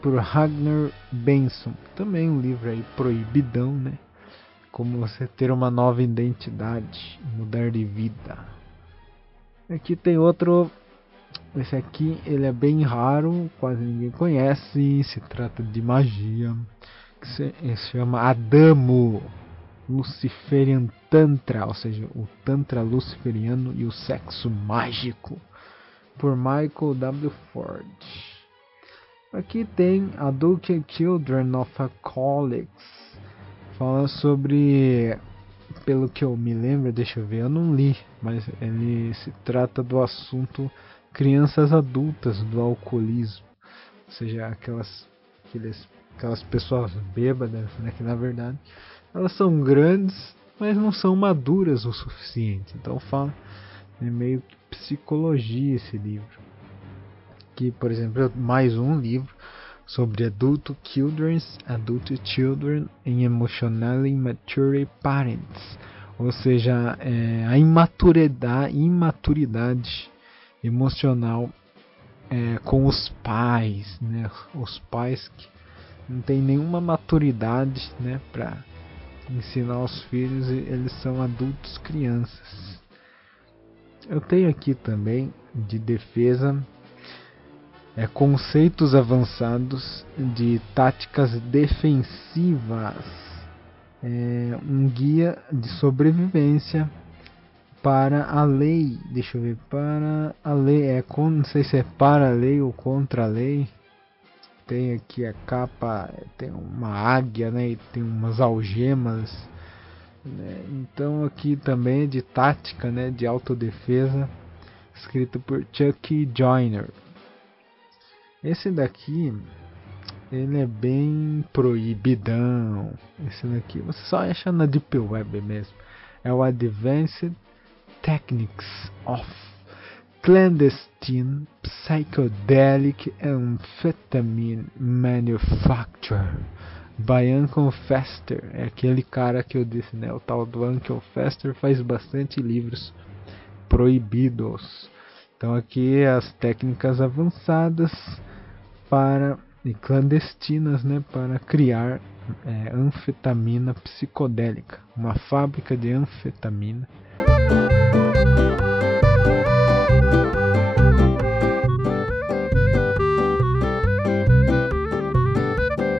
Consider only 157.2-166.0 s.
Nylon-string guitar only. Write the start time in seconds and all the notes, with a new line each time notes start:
157.50 A3 D4 F4 A4
157.93 A3 D4 F4 A4
158.37 G3 C4 E4 G4
158.81 G3 C4 E4 G4
159.25 G3 B3 D4 G4
159.68 G3 B3 D4 G4
160.11 G3 C4 E4 G4
160.54 G3 C4 E4 G4
160.98 G3 C4 E4 G4
161.41 G3 C4 E4 G4
161.84 G3 B3 D4 G4
162.29 G3 B3 D4 G4
162.73 G3 B3 D4 G4
163.17 G3 B3 D4 G4
163.61 G3 C4 E4 G4
164.05 G3 C4 E4 G4
164.47 G3 C4 E4 G4
164.91 G3 C4 E4 G4
165.35 G3 B3 D4 G4
165.77 G3 B3 D4 G4